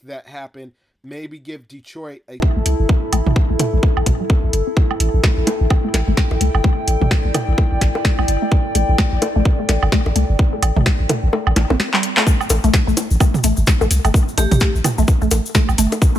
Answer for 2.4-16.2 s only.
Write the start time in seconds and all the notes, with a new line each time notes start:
Already playing: E4 A4 E5 A5
2.42 kick
2.56 A1 A3
2.66 C2, closed hi-hat
2.80 G1
2.89 A3, kick
3.12 A1 A3, closed hi-hat, high woodblock
3.26 A1, mid tom
3.36 kick
3.50 A1 A3
3.59 closed hi-hat, mid tom, low bongo
3.73 A1 A3
3.83 kick
3.97 A1, high woodblock
4.06 A1 E3, kick, closed hi-hat, mid tom
4.20 G3
4.30 C4, kick
4.44 A1
4.53 G1, closed hi-hat
4.67 C4
4.77 kick
4.90 A3 G5, high woodblock
5.00 A1, closed hi-hat
5.14 A1
5.23 A3, kick, snare
5.37 A1
5.47 A3, closed hi-hat, high bongo, low bongo
5.61 A1
5.70 kick, high woodblock
5.84 A3
5.94 A1, snare, closed hi-hat, high bongo
6.08 G1 A3
6.17 kick, snare
6.31 A1, high bongo
6.41 C2 A3, closed hi-hat
6.54 G1, high woodblock
6.61 A3 D5, kick
6.87 A1, closed hi-hat
7.01 A1 A3, mid tom
7.11 kick, snare
7.25 A1 A3
7.34 closed hi-hat, mid tom, high bongo, low bongo, high woodblock
7.48 A1
7.58 A3, kick, high bongo
7.72 A1
7.81 A1 A3, kick, snare, closed hi-hat
7.95 high bongo
8.05 kick, snare
8.18 A1 A3, high woodblock
8.28 G1, closed hi-hat
8.42 A3
8.52 kick
8.75 A1 A3, closed hi-hat
8.89 A1
8.98 A3, kick, snare, high woodblock
9.12 A1
9.22 closed hi-hat, high bongo, low bongo
9.36 A1 A3
9.45 kick
9.59 A3
9.69 A1, snare, closed hi-hat, high bongo
9.83 G1, high woodblock
9.92 A3, kick, snare
10.06 A1, high bongo
10.16 C2 A3, closed hi-hat
10.29 G1
10.39 kick
10.53 A3
10.62 A1, closed hi-hat, high woodblock
10.76 A1 A3, mid tom
10.86 kick, snare
11.00 A1
11.09 A3, closed hi-hat, mid tom, high bongo, low bongo
11.23 A1
11.33 A3, high bongo
11.47 A1, high woodblock
11.56 A1, snare, closed hi-hat, low bongo
11.70 A1 C4, high bongo, low bongo
11.80 snare
11.94 G3, clap
12.03 closed hi-hat
12.17 A3, clap
12.27 A3, kick, cabasa
12.41 cabasa, high woodblock
12.50 A1, closed hi-hat, high bongo, cabasa
12.64 A1 A3, closed hi-hat, cabasa
12.74 kick, snare, cabasa
12.87 A1 A3, cabasa
12.97 closed hi-hat, low bongo, cabasa
13.11 A1, cabasa
13.20 A3, kick, cabasa, high woodblock
13.34 mid tom, cabasa
13.44 A1 A3, closed hi-hat, cabasa
13.57 G1, cabasa
13.67 kick, snare, cabasa
13.81 A1 A3, high bongo, cabasa
13.91 C2, closed hi-hat, cabasa
14.05 G1 A3, closed hi-hat, cabasa, high woodblock
14.14 kick, cabasa
14.28 cabasa
14.38 A1 A3 G4, closed hi-hat, high bongo, cabasa
14.51 A1 G4, closed hi-hat, mid tom, cabasa
14.60 A3, kick, snare, cabasa
14.75 A1, cabasa
14.84 closed hi-hat, mid tom, low bongo, cabasa, high woodblock
14.98 A1 A3, cabasa
15.08 kick, cabasa
15.22 A1 A3, cabasa
15.31 A1, closed hi-hat, high bongo, cabasa
15.46 cabasa
15.55 A3, kick, snare, cabasa
15.69 A1, cabasa, high woodblock
15.78 G1 A3, closed hi-hat, cabasa
15.92 closed hi-hat, high bongo, cabasa
16.02 kick, cabasa
16.15 cabasa